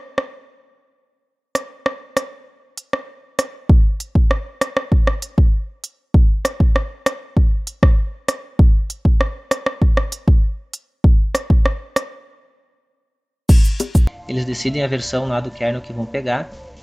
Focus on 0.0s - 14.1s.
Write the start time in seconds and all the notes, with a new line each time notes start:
0.18 cross-stick
1.55 cross-stick, closed hi-hat
1.86 cross-stick
2.17 cross-stick, closed hi-hat
2.77 closed hi-hat
2.93 cross-stick
3.39 cross-stick, closed hi-hat
3.69 kick
4.00 closed hi-hat
4.15 kick
4.31 cross-stick
4.61 cross-stick, closed hi-hat
4.77 cross-stick
4.92 kick
5.07 cross-stick
5.22 closed hi-hat
5.38 kick
5.84 closed hi-hat
6.14 kick
6.45 cross-stick, closed hi-hat
6.60 kick
6.76 cross-stick
7.06 cross-stick, closed hi-hat
7.37 kick
7.67 closed hi-hat
7.83 kick, cross-stick
8.28 cross-stick, closed hi-hat
8.59 kick
8.90 closed hi-hat
9.05 kick
9.21 cross-stick
9.51 cross-stick, closed hi-hat
9.66 cross-stick
9.82 kick
9.97 cross-stick
10.12 closed hi-hat
10.28 kick
10.73 closed hi-hat
11.04 kick
11.35 cross-stick, closed hi-hat
11.50 kick
11.66 cross-stick
11.96 cross-stick, closed hi-hat
13.49 kick, crash, shaker
13.65 shaker
13.80 closed hi-hat, high bongo, shaker
13.95 kick, shaker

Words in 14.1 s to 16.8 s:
eles decidem a versão lá do kernel que vão pegar